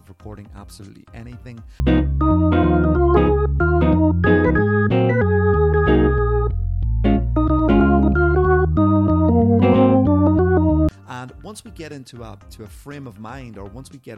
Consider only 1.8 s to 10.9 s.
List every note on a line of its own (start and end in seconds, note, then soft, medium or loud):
1.80 1.98 C2 medium
1.87 1.98 F3 medium
1.87 1.98 B3 medium
1.87 1.98 D#4 medium
1.98 2.30 C#2 medium
2.21 2.53 D#4 medium
2.31 2.62 F2 medium
2.52 2.94 F3 medium
2.52 2.94 B3 medium
2.52 2.94 D#4 medium
2.52 2.63 F4 medium
2.63 2.95 D#2 medium
2.63 2.85 F4 medium
2.84 2.96 D#4 medium
2.95 3.26 C#2 medium
2.95 3.16 F4 medium
3.14 3.27 F3 medium
3.14 3.27 B3 medium
3.14 3.28 D#4 medium
3.14 3.45 G#4 loud
3.27 3.59 C#2 medium
3.60 3.92 D#2 medium
3.60 3.81 F4 medium
3.81 3.92 F3 medium
3.81 3.92 B3 medium
3.81 4.11 D#4 medium
3.81 3.92 D#4 medium
3.93 4.24 F2 medium
4.24 4.35 F#2 medium
4.24 4.58 F3 medium
4.24 4.58 B3 medium
4.24 4.59 D#4 medium
4.24 4.45 G#4 loud
4.35 4.47 F2 medium
4.45 4.57 C#2 medium
4.45 4.50 B4 medium
4.55 4.89 G#2 medium
4.55 4.87 G#4 medium
4.90 5.21 A#2 medium
4.90 5.09 F#3 medium
4.90 5.09 A#3 medium
4.90 5.09 C4 medium
5.09 5.21 B4 medium
5.21 5.53 F#2 medium
5.21 5.73 G#4 medium
5.54 5.86 D#2 medium
5.74 6.47 G#4 medium
5.86 6.18 C2 medium
5.86 6.05 F#3 medium
5.86 6.05 A#3 medium
5.86 6.06 D#4 medium
6.18 6.50 A#1 medium
6.51 6.82 F1 medium
6.83 7.14 A1 medium
7.04 7.15 G#3 medium
7.04 7.15 C#4 medium
7.04 7.15 F4 medium
7.15 7.47 A#1 medium
7.36 7.47 D#4 medium
7.48 7.58 C2 medium
7.48 7.68 D#4 medium
7.59 7.70 A#1 medium
7.69 7.80 G#1 medium
7.69 8.10 G#3 medium
7.69 8.11 C#4 medium
7.69 7.80 F4 medium
7.69 8.11 F4 medium
7.81 8.12 C#2 medium
7.81 7.99 F4 medium
8.03 8.08 D#4 medium
8.12 8.44 D2 medium
8.12 8.35 F4 medium
8.36 8.64 F#4 medium
8.45 8.76 D#2 medium
8.77 9.08 G2 medium
8.77 9.07 D#4 medium
9.08 9.41 F2 medium
9.08 9.29 D#4 medium
9.28 9.59 A#3 medium
9.42 9.73 G2 medium
9.59 9.73 F#3 medium
9.59 9.74 A#3 medium
9.59 9.73 B3 medium
9.59 9.74 C4 medium
9.72 10.05 G#2 medium
9.72 9.92 F#3 medium
9.72 9.93 A#3 medium
9.72 10.06 C4 medium
9.72 9.93 C4 medium
10.05 10.37 F#2 medium
10.05 10.27 D4 medium
10.27 10.39 D#4 medium
10.38 10.69 F2 medium
10.38 10.57 F#4 medium
10.57 10.87 D#4 medium
10.70 10.89 D#2 medium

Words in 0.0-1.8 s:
of recording absolutely anything.